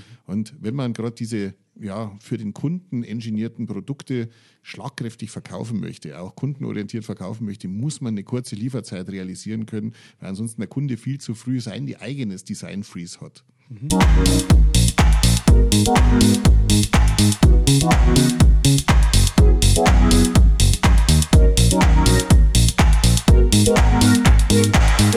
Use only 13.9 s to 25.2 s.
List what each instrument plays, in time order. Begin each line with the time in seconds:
13.90 analog polysynth F#3 C#4 D#4 A#4, closed hi-hat
14.01 fingered electric bass D#2, kick, clap, closed hi-hat
14.15 analog polysynth F#3 C#4 D#4 A#4
14.25 fingered electric bass A#1, analog polysynth F#3 C#4 D#4 A#4, open hi-hat
14.39 closed hi-hat
14.50 fingered electric bass D#2, kick, closed hi-hat
14.74 fingered electric bass A#1, open hi-hat
14.88 muted fingered electric bass stroke, closed hi-hat
14.99 fingered electric bass D#2, kick, clap, closed hi-hat
15.13 closed hi-hat
15.23 fingered electric bass A#1, open hi-hat
15.37 closed hi-hat
15.47 fingered electric bass G#1, analog polysynth G#3 B3 F#4 A#4, kick, closed hi-hat
15.72 fingered electric bass G#2, open hi-hat
15.85 analog polysynth G#3 B3 F#4 A#4, muted fingered electric bass stroke, closed hi-hat
15.96 fingered electric bass G#1, kick, clap, closed hi-hat
16.10 analog polysynth G#3 B3 F#4 A#4
16.20 fingered electric bass G#2, analog polysynth G#3 B3 F#4 A#4, open hi-hat
16.34 closed hi-hat
16.45 fingered electric bass G#1, kick, closed hi-hat
16.69 fingered electric bass G#2, open hi-hat
16.83 muted fingered electric bass stroke, closed hi-hat
16.94 fingered electric bass G#1, kick, clap, closed hi-hat
17.08 closed hi-hat
17.18 fingered electric bass G#2, open hi-hat
17.32 closed hi-hat
17.42 fingered electric bass C#2, analog polysynth E3 B3 D#4 F#4, kick, closed hi-hat
17.67 fingered electric bass C#3, open hi-hat
17.80 analog polysynth E3 B3 D#4 F#4, muted fingered electric bass stroke, closed hi-hat
17.91 fingered electric bass C#2, kick, clap, closed hi-hat
18.05 analog polysynth E3 B3 D#4 F#4
18.16 fingered electric bass C#3, analog polysynth E3 B3 D#4 F#4, open hi-hat
18.30 closed hi-hat
18.40 fingered electric bass C#2, kick, closed hi-hat
18.65 fingered electric bass C#3, open hi-hat
18.78 muted fingered electric bass stroke, closed hi-hat
18.89 fingered electric bass C#2, kick, clap, closed hi-hat
19.03 closed hi-hat
19.13 fingered electric bass F#1, open hi-hat
19.27 closed hi-hat
19.37 fingered electric bass F#2, analog polysynth F#3 B3 E4 G#4, kick, closed hi-hat
19.62 fingered electric bass F#1, open hi-hat
19.75 analog polysynth F#3 B3 E4 G#4, muted fingered electric bass stroke, closed hi-hat
19.87 fingered electric bass F#2, kick, clap, closed hi-hat
20.00 analog polysynth F#3 B3 E4 G#4
20.10 fingered electric bass F#1, analog polysynth F#3 B3 E4 G#4, open hi-hat
20.25 closed hi-hat
20.35 fingered electric bass F#2, kick, closed hi-hat
20.60 fingered electric bass F#1, open hi-hat
20.73 muted fingered electric bass stroke, closed hi-hat
20.84 fingered electric bass F#2, kick, clap, closed hi-hat
20.98 closed hi-hat
21.08 fingered electric bass D#2, open hi-hat
21.22 closed hi-hat
21.33 fingered electric bass D#2, analog polysynth F#3 C#4 D#4 A#4, kick, closed hi-hat
21.57 fingered electric bass A#1, open hi-hat
21.71 analog polysynth F#3 C#4 D#4 A#4, muted fingered electric bass stroke, closed hi-hat
21.82 fingered electric bass D#2, kick, clap, closed hi-hat
21.95 analog polysynth F#3 C#4 D#4 A#4
22.06 fingered electric bass A#1, analog polysynth F#3 C#4 D#4 A#4, open hi-hat
22.20 closed hi-hat
22.30 fingered electric bass D#2, kick, closed hi-hat
22.55 fingered electric bass A#1, open hi-hat
22.68 muted fingered electric bass stroke, closed hi-hat
22.79 fingered electric bass D#2, kick, clap, closed hi-hat
22.93 closed hi-hat
23.03 fingered electric bass A#1, open hi-hat
23.17 closed hi-hat
23.27 fingered electric bass G#1, analog polysynth G#3 B3 F#4 A#4, kick, closed hi-hat
23.52 fingered electric bass G#2, open hi-hat
23.65 analog polysynth G#3 B3 F#4 A#4, muted fingered electric bass stroke, closed hi-hat
23.77 fingered electric bass G#1, kick, clap, closed hi-hat
23.90 analog polysynth G#3 B3 F#4 A#4
24.01 fingered electric bass G#2, analog polysynth G#3 B3 F#4 A#4, open hi-hat
24.15 closed hi-hat
24.26 fingered electric bass G#1, kick, clap, closed hi-hat
24.39 closed hi-hat
24.50 fingered electric bass G#2, analog polysynth G#3 B3 F#4 A#4, open hi-hat
24.64 closed hi-hat
24.74 fingered electric bass G#1, kick, clap, closed hi-hat
24.88 closed hi-hat
24.99 fingered electric bass G#2, open hi-hat
25.12 analog polysynth G#3 B3 F#4, closed hi-hat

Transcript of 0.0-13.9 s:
Und wenn man gerade diese ja, für den Kunden engineerten Produkte schlagkräftig verkaufen möchte, auch kundenorientiert verkaufen möchte, muss man eine kurze Lieferzeit realisieren können, weil ansonsten der Kunde viel zu früh sein eigenes Design Freeze hat.